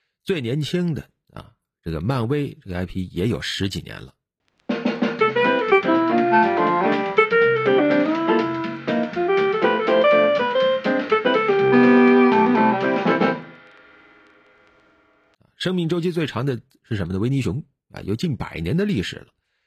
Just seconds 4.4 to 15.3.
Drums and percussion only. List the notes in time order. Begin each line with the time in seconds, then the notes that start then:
4.69 snare
4.85 snare
5.02 snare
5.19 ride
5.27 snare
5.36 snare
5.44 hi-hat pedal, ride
5.59 ride
5.68 ride
5.83 kick, ride
5.93 hi-hat pedal
6.07 ride
6.18 ride
6.43 hi-hat pedal, ride
6.57 ride
6.67 ride
6.92 hi-hat pedal, ride
7.06 kick, ride
7.17 ride
7.31 kick, ride
7.40 hi-hat pedal
7.56 ride
7.66 ride
7.91 hi-hat pedal, ride
7.98 snare
8.05 snare, ride
8.15 ride
8.39 hi-hat pedal, ride
8.54 ride
8.64 ride
8.88 hi-hat pedal, ride
9.03 ride
9.13 ride
9.37 hi-hat pedal, ride
9.52 kick, ride
9.62 ride
9.87 hi-hat pedal, ride
10.01 ride
10.11 ride
10.35 hi-hat pedal, ride
10.51 ride
10.60 ride
10.84 hi-hat pedal, ride
10.99 snare, ride
11.10 ride
11.34 hi-hat pedal, ride
11.48 snare, ride
11.59 ride
11.83 hi-hat pedal, ride
11.97 ride
12.07 ride
12.32 hi-hat pedal, ride
12.46 ride
12.55 ride
12.80 hi-hat pedal, ride
12.96 snare, ride
13.05 kick, snare
13.20 kick, snare, crash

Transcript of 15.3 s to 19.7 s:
生命周期最长的是什么呢？维尼熊啊，有近百年的历史了，